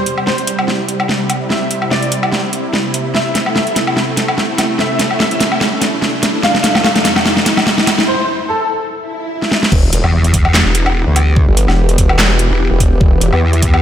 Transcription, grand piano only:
0.00 0.12 C5 medium
0.27 0.46 C5 medium
1.50 1.77 E5 medium
1.91 2.11 D5 medium
3.14 3.41 E5 loud
3.56 3.75 E5 medium
4.79 5.05 E5 medium
5.20 5.40 E5 medium
6.43 6.70 F5 loud
6.84 7.04 F5 medium
8.08 8.34 C5 loud
8.49 8.68 A4 loud

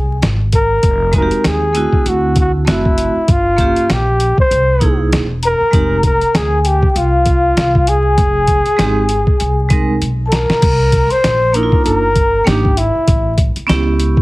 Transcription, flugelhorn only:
0.00 0.19 G#4 loud
0.54 1.11 A#4 medium
1.16 1.49 A#4 medium
1.47 2.10 G#4 medium
2.08 2.38 F#4 medium
2.40 2.53 F#4 medium
2.70 3.33 E4 medium
3.31 3.94 F4 medium
3.92 4.39 G4 medium
4.40 4.99 C5 medium
5.45 6.01 A#4 loud
6.06 6.38 A#4 loud
6.37 6.61 G#4 loud
6.61 6.69 G#4 medium
6.67 6.91 G4 medium
6.91 6.99 G4 medium
6.97 7.90 F4 medium
7.89 10.02 G#4 medium
10.28 10.36 A4 medium
10.34 11.13 A#4 loud
11.12 11.57 C5 loud
11.55 11.85 A#4 medium
11.86 12.49 A#4 loud
12.47 12.80 G4 medium
12.78 13.39 E4 medium

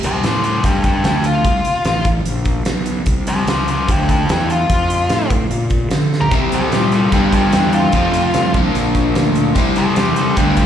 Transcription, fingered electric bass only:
0.00 0.22 C3 medium
0.23 0.63 A2 medium
0.64 1.04 G2 medium
1.04 1.44 D2 medium
1.44 1.64 C2 medium
1.65 muted fingered electric bass stroke soft
1.85 2.25 A1 medium
2.26 2.66 A#1 medium
2.66 3.06 B1 medium
3.06 3.46 C2 medium
3.47 3.87 C#2 medium
3.88 4.28 D2 medium
4.29 4.69 E2 medium
4.70 5.09 F2 medium
5.10 5.49 A2 medium
5.50 5.90 A#2 medium
5.91 6.31 D3 medium
6.32 6.71 C3 medium
6.72 7.11 A#2 medium
7.12 7.52 G2 medium
7.53 7.92 E2 medium
7.92 8.33 F2 medium
8.34 8.74 C2 medium
8.75 9.14 A#1 medium
9.16 9.55 D2 loud
9.56 9.96 C2 medium
9.97 10.16 E2 medium
10.17 muted fingered electric bass stroke soft
10.37 10.65 D2 medium

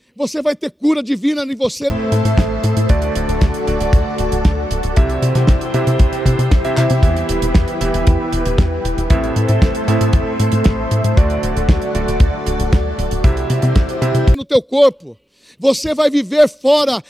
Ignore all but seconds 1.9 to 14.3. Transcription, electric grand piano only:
1.90 2.86 A2 medium
1.90 2.86 C4 medium
1.90 2.86 E4 medium
1.90 2.86 A4 medium
1.90 2.86 E5 loud
2.90 3.64 D3 medium
2.90 3.64 A3 medium
2.90 3.64 D4 medium
2.90 3.64 F#4 medium
2.90 3.64 D5 loud
3.67 4.93 D3 medium
3.67 4.93 A3 medium
3.67 4.93 D4 medium
3.67 4.93 F#4 medium
3.67 4.93 D5 medium
4.97 5.71 C3 medium
4.97 5.71 C4 medium
4.97 5.71 E4 medium
4.97 5.71 G4 medium
4.97 5.71 E5 loud
5.74 6.62 C3 medium
5.74 6.62 C4 medium
5.74 6.62 E4 medium
5.74 6.62 G4 medium
5.74 6.62 E5 loud
6.65 6.74 C3 medium
6.65 6.75 C4 medium
6.65 6.75 E4 medium
6.65 6.74 G4 medium
6.65 6.74 E5 loud
6.78 7.00 C4 medium
6.78 7.00 E4 medium
6.78 7.00 G4 medium
6.78 7.00 E5 loud
7.03 7.78 E3 medium
7.03 7.78 B3 medium
7.03 7.78 E4 medium
7.03 7.78 G4 medium
7.03 7.78 E5 medium
7.81 9.07 E3 medium
7.81 9.07 B3 medium
7.81 9.07 E4 medium
7.81 9.07 G4 medium
7.81 9.07 E5 loud
9.10 9.85 A2 medium
9.10 9.85 C4 medium
9.10 9.85 E4 medium
9.10 9.85 A4 medium
9.10 9.85 E5 loud
9.88 11.14 A2 medium
9.88 11.14 C4 medium
9.88 11.14 E4 medium
9.88 11.14 A4 medium
9.88 11.14 E5 loud
11.17 11.92 D3 medium
11.17 11.92 A3 medium
11.17 11.92 D4 medium
11.17 11.92 F#4 medium
11.17 11.92 D5 loud
11.95 13.21 D3 medium
11.95 13.21 A3 medium
11.95 13.21 D4 medium
11.95 13.21 F#4 medium
11.95 13.21 D5 medium
13.24 13.99 C3 medium
13.24 13.99 C4 medium
13.24 13.99 E4 medium
13.24 13.99 G4 medium
13.24 13.99 E5 loud
14.02 14.34 C3 medium
14.02 14.34 C4 medium
14.02 14.34 E4 medium
14.02 14.34 G4 medium
14.02 14.34 E5 loud

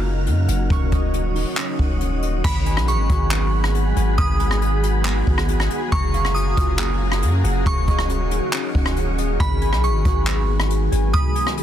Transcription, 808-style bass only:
0.00 0.28 F#1 loud
0.27 0.48 F#2 loud
0.49 0.69 F#1 loud
0.70 0.91 D#1 loud
0.92 1.44 D#1 loud
1.79 2.42 D#1 loud
2.44 2.78 G#1 loud
2.77 2.95 B1 loud
2.93 3.09 G#1 loud
3.10 3.93 G#1 loud
3.97 4.17 G#1 loud
4.18 5.23 G#1 loud
5.27 5.69 G#1 loud
5.92 6.55 F#1 loud
6.57 7.24 F#1 loud
7.23 7.43 F#2 loud
7.44 7.65 F#1 loud
7.66 7.87 D#1 loud
7.88 8.40 D#1 loud
8.75 9.37 D#1 loud
9.40 9.74 G#1 loud
9.73 9.90 B1 loud
9.89 10.04 G#1 medium
10.05 10.89 G#1 loud
10.92 11.13 G#1 loud

